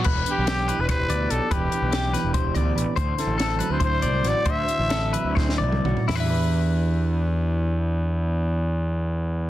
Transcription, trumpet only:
\new Staff \with { instrumentName = "Trumpet" } { \time 7/8 \key e \minor \tempo 4 = 137 r8 g'4~ g'16 b'16 b'4 a'8 | g'2 r4. | r8 a'4~ a'16 c''16 c''4 d''8 | e''2 r4. |
r2. r8 | r2. r8 | }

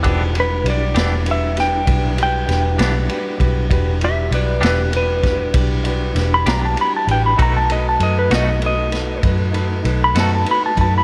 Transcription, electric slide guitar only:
\new Staff \with { instrumentName = "Electric slide guitar" } { \time 12/8 \key e \minor \tempo 4. = 65 r8 b'8 d''4 e''8 g''4 g''4 r4. | r8 <g' e''>8 <b' d''>8 <g' b'>8 b'4 r4 r16 b''16 ais''16 a''16 b''16 a''16 g''16 b''16 | ais''16 a''16 dis''16 a''16 dis''16 b'16 dis''8 dis''4 r4 r16 b''16 a''16 a''16 b''16 a''16 a''16 b''16 | }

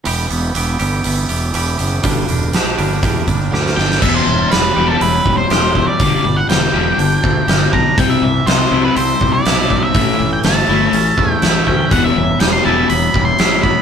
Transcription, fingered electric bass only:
\new Staff \with { instrumentName = "Fingered electric bass" } { \clef bass \time 4/4 \key e \minor \tempo 4 = 122 e,,8 e,,8 e,,8 g,,8 g,,8 e,,8 e,,8 fis,,8 | g,,8 e,,8 bes,,8 g,,8 e,8 g,,8 d,8 g,,8 | e,,8 e,,8 e,,8 e,,8 e,,8 e,,8 e,,4 | g,,8 g,,8 e,,8 e,,8 g,,8 d,8 g,,8 b,,8 |
c,8 c,8 c,8 c,8 c,8 c,8 b,,4 | a,,8 a,,8 g,,8 g,,8 a,,8 e,8 a,,8 d,8 | e,,8 e,,8 e,,8 e,,8 e,,8 e,,8 a,,4 | }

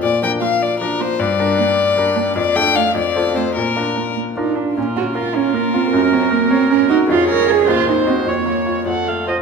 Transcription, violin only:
\new Staff \with { instrumentName = "Violin" } { \time 6/8 \key bes \major \tempo 4. = 102 d''8 g''8 f''8 d''8 bes'8 c''8 | d''2. | d''8 g''8 f''8 d''4 c''8 | bes'4. r4. |
\key bes \minor bes'2.~ | bes'2. | des''4. c''4. | des''4. a'4 r8 | }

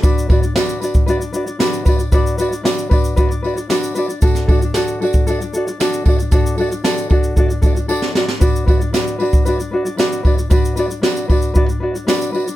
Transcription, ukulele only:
\new Staff \with { instrumentName = "Ukulele" } { \time 4/4 \key b \phrygian \tempo 4 = 115 <d' fis' b' d''>8 <d' fis' b' d''>16 <d' fis' d''>16 <d' fis' b' d''>8 <d' fis' b' d''>8 <d' fis' b' d''>16 <d' fis' d''>16 <d' fis' b' d''>16 <d' fis' d''>16 <d' fis' b' d''>8 <d' fis' b' d''>16 <d' fis' d''>16 | <d' fis' b' d''>8 <d' fis' b' d''>16 <d' fis' d''>16 <d' fis' b' d''>8 <d' fis' b' d''>8 <d' fis' b' d''>16 <d' fis' d''>16 <d' fis' b' d''>16 <d' fis' d''>16 <d' fis' b' d''>8 <d' fis' b' d''>16 <d' fis' d''>16 | <d' fis' a' d''>8 <d' fis' a' d''>16 <d' fis' d''>16 <d' fis' a' d''>8 <d' fis' a' d''>8 <d' fis' a' d''>16 <d' fis' d''>16 <d' fis' a' d''>16 <d' fis' d''>16 <d' fis' a' d''>8 <d' fis' a' d''>16 <d' fis' d''>16 | <d' fis' a' d''>8 <d' fis' a' d''>16 <d' fis' d''>16 <d' fis' a' d''>8 <d' fis' a' d''>8 <d' fis' a' d''>16 <d' fis' d''>16 <d' fis' a' d''>16 <d' fis' d''>16 <d' fis' a' d''>8 <d' fis' a' d''>16 <d' fis' d''>16 |
<d' fis' b' d''>8 <d' fis' b' d''>16 <d' fis' d''>16 <d' fis' b' d''>8 <d' fis' b' d''>8 <d' fis' b' d''>16 <d' fis' d''>16 <d' fis' b' d''>16 <d' fis' d''>16 <d' fis' b' d''>8 <d' fis' b' d''>16 <d' fis'>16 | <d' fis' b' d''>8 <d' fis' b' d''>16 <d' fis' d''>16 <d' fis' b' d''>8 <d' fis' b' d''>8 <d' fis' b' d''>16 <d' fis' d''>16 <d' fis' b' d''>16 <d' fis' d''>16 <d' fis' b' d''>8 <d' fis' b' d''>16 <d' fis' d''>16 | }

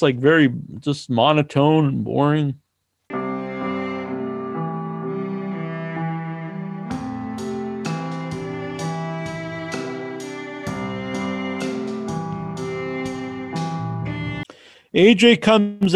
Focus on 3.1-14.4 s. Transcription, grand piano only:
\new Staff \with { instrumentName = "Grand piano" } { \clef bass \time 4/4 \key c \mixolydian \tempo 4 = 64 c,8 g,8 c8 e8 c4 e4 | f,8 c8 e8 c8 e4 c4 | c,8 g,8 c8 e8 c4 e4 | }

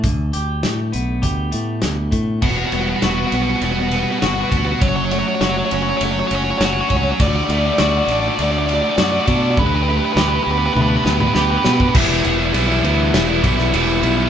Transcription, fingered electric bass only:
\new Staff \with { instrumentName = "Fingered electric bass" } { \clef bass \time 4/4 \key e \dorian \tempo 4 = 101 d,8 d,8 a,8 b,,8 d,8 a,8 d,8 a,8 | e,,8 e,,8 e,,8 b,,8 e,,4 g,,8 d,8 | fis,,4 fis,,8 fis,,8 fis,,8 fis,,8 fis,,8 cis,8 | d,8 d,8 d,8 a,,8 d,4 fis,8 b,8 |
d,4 d,8 d,8 d,8 d,8 d,8 b,8 | e,,8 e,,8 b,,8 d,8 e,,8 b,,8 e,,8 b,,8 | }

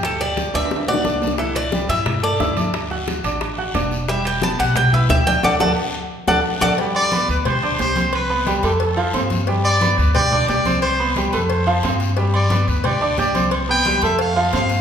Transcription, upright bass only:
\new Staff \with { instrumentName = "Upright bass" } { \clef bass \time 4/4 \key d \mixolydian \tempo 4 = 178 d,4. d,4. c,4~ | c,4. g,4. d,4~ | d,4. a,,4. e,,4~ | e,,4. b,,4. d,4 |
d,8 d,8 r4. d,8 r8 d,8 | r4. d,4. c,4~ | c,4. f,4. g,4~ | g,4. d,4. c,4~ |
c,4. f,4. g,4~ | g,4. d,4. c,4~ | c,4. f,4. g,4 | }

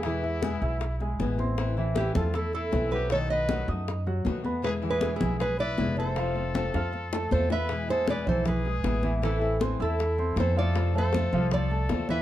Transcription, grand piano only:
\new Staff \with { instrumentName = "Grand piano" } { \time 4/4 \key e \phrygian \tempo 4 = 157 <e e' e''>4 <gis gis' gis''>8 <e' e'' e'''>4 <gis gis' gis''>4 <c' c'' c'''>8~ | <c' c'' c'''>8 <e e' e''>4 <a a' a''>4 <e' e'' e'''>4 <fis fis' fis''>8 | <dis dis' dis''>4 <fis fis' fis''>8 <dis' dis'' dis'''>4 <fis fis' fis''>4 <b b' b''>8~ | <b b' b''>8 <e e' e''>4 <gis gis' gis''>4 <e' e'' e'''>4 <a a' a''>8 |
<f f' f''>4 <a a' a''>8 <f' f'' f'''>4 <a a' a''>4 <b b' b''>8 | r8 <gis gis' gis''>4 <e e' e''>4 <gis gis' gis''>4 <e e' e''>8 | <e e' e''>4 <c' c'' c'''>8 <e' e'' e'''>4 <c' c'' c'''>4 <f f' f''>8~ | <f f' f''>8 <a a' a''>4 <f f' f''>4 <a a' a''>4 <e e' e''>8 | }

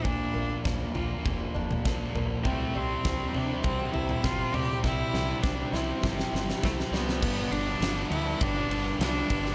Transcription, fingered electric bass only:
\new Staff \with { instrumentName = "Fingered electric bass" } { \clef bass \time 4/4 \key c \major \tempo 4 = 101 bes,,8 bes,,8 bes,,8 bes,,8 f,,8 f,,8 bes,,8 bes,,8 | c,8 c,8 c,8 c8 c,8 c,8 g,,8 c8 | c,8 c,8 c,8 c,8 g,,8 g,,8 c,8 c,8 | g,,8 g,,8 g,,8 d,8 g,,8 g,,8 c,8 g,,8 | }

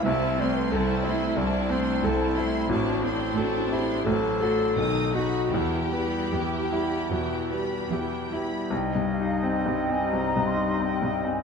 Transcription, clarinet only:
\new Staff \with { instrumentName = "Clarinet" } { \time 4/4 \key e \minor \tempo 4 = 86 e''8 d''16 b'16 c''8 e''8 d''8. r16 e'4 | fis'8 e'8 fis'8 g'8 a'4. fis'8 | e'2. r4 | \key c \minor g'1 | }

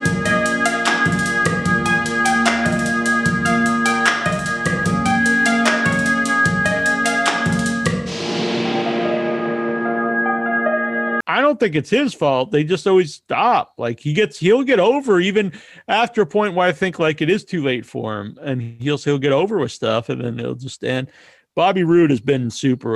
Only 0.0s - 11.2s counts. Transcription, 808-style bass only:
\new Staff \with { instrumentName = "808-style bass" } { \clef bass \time 4/4 \key bes \dorian \tempo 4 = 150 bes,,8 bes,,2 bes,,4 bes,,8 | aes,,8 aes,,4 ees,4 aes,,4. | aes,,8 aes,,2 aes,,8. g,,16 aes,,8 | bes,,8 bes,,2 bes,,4. |
bes,,8 bes,,2 bes,,4 bes,,8 | r1 | r1 | }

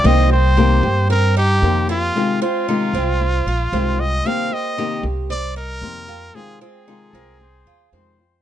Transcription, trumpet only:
\new Staff \with { instrumentName = "Trumpet" } { \time 4/4 \key c \minor \tempo 4 = 114 ees''8 c''4. bes'8 g'4 f'8~ | f'8 f'2. ees''8 | f''8 ees''4 r8 d''8 bes'4. | aes'8 aes'2. r8 | }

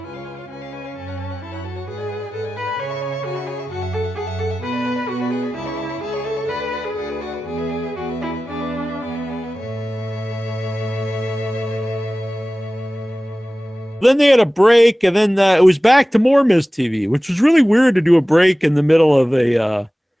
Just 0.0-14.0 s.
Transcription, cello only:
\new Staff \with { instrumentName = "Cello" } { \clef bass \time 4/4 \key a \major \tempo 4 = 126 cis,4 cis,4 fis,4 fis,4 | gis,4 gis,4 cis4 cis4 | fis,4 fis,4 b,4 b,4 | cis,4 cis,4 d,4 d,4 |
e,4 e,4 e,4 e,4 | a,1~ | a,1 | }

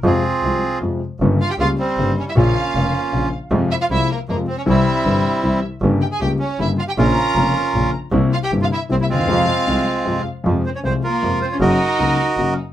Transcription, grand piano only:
\new Staff \with { instrumentName = "Grand piano" } { \clef bass \time 3/4 \key f \minor \tempo 4 = 156 <f, c f aes f'>8 r8 <c, c f aes f'>8 r8 <f, c f aes f'>8 r8 | <g,, g, des g bes g'>8 r8 <des, des g bes g'>8 r8 <g,, g, des g bes g'>8 r8 | <bes,, bes, des f bes f'>8 r8 <f,, f, des f bes f'>8 r8 <bes,, bes, des f bes f'>8 r8 | <f, c f aes f'>8 r8 <c, c f aes f'>8 r8 <f, c f aes f'>8 r8 |
<c, c e g e'>8 r8 <g,, g, c e g e'>8 r8 <c, c e g e'>8 r8 | <g,, g, des g bes g'>8 r8 <des, des g bes g'>8 r8 <g,, g, des g bes g'>8 r8 | <bes,, bes, des f bes f'>8 r8 <f,, f, des f bes f'>8 r8 <bes,, bes, des f bes f'>8 r8 | <c, c g bes e'>8 r8 <g,, g, c g bes e'>8 r8 <c, c g bes e'>8 r32 d,32 ees,32 e,32 |
<f, c f aes f'>8 r8 <c, c f aes f'>8 r8 <f, c f aes f'>8 r8 | <f, c f aes f'>8 r8 <c, c f aes f'>8 r8 <f, c f aes f'>8 r8 | <ges, des ges bes ges'>8 r8 <des, des ges bes ges'>8 r8 <ges, des ges bes ges'>8 r8 | }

